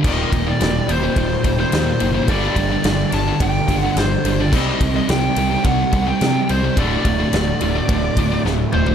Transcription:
0.04 D#1 D#2 A#2 D#3 G3 G4 D#5, kick, crash
0.32 D#1 D#2 A#2, kick, ride
0.47 D#2 A#2 D5
0.60 D#1 D#2 A#2, snare, ride
0.88 D#1 D#2 A#2 C5, ride
1.03 D#2 A#2
1.16 D#1 D#2 A#2, kick, ride
1.44 D#1 D#2 A#2, kick, ride
1.59 D#2 A#2 C5
1.72 D#2 A#2, snare, ride
2.00 F#1 D#2 A#2, ride
2.14 D#2 A#2
2.28 G1 G2 D3 G3 A#3 D4 G4 D5, kick, ride
2.56 G1 G2 D3, kick, ride
2.72 G2 D3
2.84 G1 G2 D3, snare, ride
3.12 G1 G2 D3 A5, ride
3.28 G2 D3
3.40 G1 G2 D3 G5, kick, ride
3.68 G1 G2 D3, kick, ride
3.80 F#5
3.85 G2 D3
3.96 G1 G2 D3 C5, snare, ride
4.25 G1 G2 D3, ride
4.40 G2 D3 D5
4.53 C2 C3 G3 C4 D#4 G4 C5 D#5, kick, crash
4.80 C2 C3 G3, kick, ride
4.96 C3 G3 D#5
5.09 C2 C3 G3 G5, snare, ride
5.36 C2 C3 G3, ride
5.51 C3 G3
5.64 C2 C3 G3 F#5, kick, ride
5.93 C2 C3 G3, kick, ride
6.07 C3 G3 G5
6.21 C3 G3, snare, ride
6.49 C2 C3 G3 C5, ride
6.64 C3 G3
6.77 D1 D2 A2 D3 A3 F#4 D5, kick, ride
7.05 D1 D2 A2, kick, ride
7.20 D2 A2
7.33 D1 D2 A2, snare, ride
7.61 D1 D2 A2, ride
7.76 D2 A2
7.89 D1 D2 A2, kick, ride
8.17 D1 D2 A2, kick, ride
8.32 D2 A2
8.45 D1 D2 A2, snare
8.73 D1 D2 A2 C5, mid tom
8.87 D2 A2, floor tom

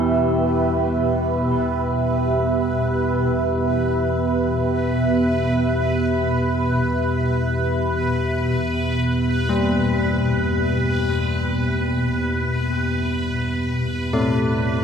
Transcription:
Already playing: E2 B2 B3 E4 G4 B4 E5
9.49 G3
14.13 A3

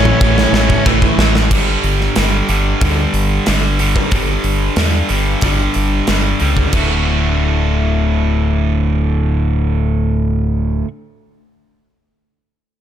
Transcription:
Already playing: A1 A2 E3 A3 C#4
0.05 mid tom
0.21 A1 A2 E3 A3, kick
0.38 snare
0.52 A1 A2 E3 A3, snare
0.70 kick
0.86 A1 A2 E3 A3, kick
1.02 kick
1.18 A1 A2 E3 A3, snare
1.35 snare
1.51 G1 G2 D3 G3, kick, crash
1.84 G1, open hi-hat
2.01 snare
2.16 G1 G2 D3 G3, snare, open hi-hat
2.49 G1 G2 D3 G3, open hi-hat
2.81 D2 G2 D3 G3, kick, open hi-hat
3.13 G1, open hi-hat
3.46 G1 G2 D3 G3, snare, open hi-hat
3.79 G2 D3 G3, open hi-hat
3.96 kick
4.11 G1 G2 D3 G3, kick, open hi-hat
4.44 G1, open hi-hat
4.76 E2 G2 D3 G3, snare, open hi-hat
5.09 G1 G2 D3 G3, open hi-hat
5.41 G1 G2 D3 G3, kick, open hi-hat
5.74 G1, open hi-hat
6.07 G1 G2 D3 G3, snare, open hi-hat
6.40 C#2 G2 D3 G3, open hi-hat
6.57 kick
6.72 D1 D2 A2 D3 A3 F#4, kick, crash

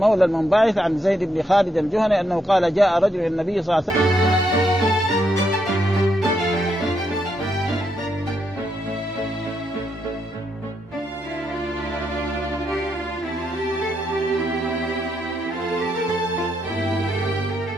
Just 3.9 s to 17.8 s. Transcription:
Already playing: A4
3.94 F#2 A3 D4 F#4 F#5
4.23 A3 D4
4.52 F#2 A3 D4 A#4
4.81 A3 D4 A4 A5
5.09 G2 G3 D4 G4 A#4 A#5
5.37 G3 D4 D5 D6
5.53 A4 A5
5.66 G2 G3 D4 F4 F5
5.94 G3 D4 G4 G5
6.23 F2 A3 D4 A4 A5
6.38 F4 F5
6.52 A3 D4 G4 G5
6.68 E4 E5
6.80 F2 A3 D4 F4 F5
6.96 G4 G5
7.10 A3 D4 A4 A5
7.25 F4 F5
7.38 G1 A#3 D4 E4 G4 G5
7.67 A#3 D4 F4 F5
7.82 A4 A5
7.97 G1 A#3 D4 A#4 A#5
8.27 A#3 D4 G4 G5
8.55 A1 A3 C#4 E4 E5
8.86 A3 C#4
9.16 A1 A3 C#4
9.45 A3 C#4
9.74 A1 A3 C#4
10.04 A3 C#4
10.33 A1 A3 C#4
10.63 A3 C#4
10.92 D2 D4 F4 F5 A5
11.22 E4
11.51 F4 D5
11.80 E4
12.09 D4
12.52 F4
12.66 G4 F5
12.95 F4
13.23 E2 C4 E4 G4 E5 A5
13.38 F4
13.53 G4
13.81 A4
14.09 G4
14.38 E4 G5
15.51 F2 F4 A4 C5 A5
15.79 G4
15.94 A#4
16.08 A4
16.37 F4
16.65 G1 A#3 E4 G4 E5 G5
17.09 A4
17.23 G4
17.52 A#4
17.66 A4

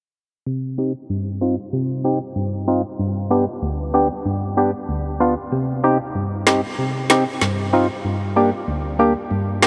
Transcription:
0.46 C3
0.78 C4 D#4 G4
1.10 G2
1.41 C4 D#4 F4
1.73 C3
2.04 C4 D#4 G4
2.36 G2
2.68 C4 D#4 F4
2.99 G2
3.30 B3 D4 G4
3.62 D2
3.94 B3 D4 G4
4.26 G2
4.57 B3 D4 G4
4.89 D2
5.20 B3 D4 F4
5.52 C3
5.84 C4 D#4 G4
6.15 G2
6.47 C4 D#4 G4, cross-stick, snare
6.79 C3
7.10 C4 D#4 G4, cross-stick, snare
7.41 G2, snare
7.73 C4 D#4 F4
8.05 G2
8.36 A#3 D4 G4
8.68 D2
8.99 A#3 D4 G4
9.31 G2
9.62 A#3 D4 G4, snare

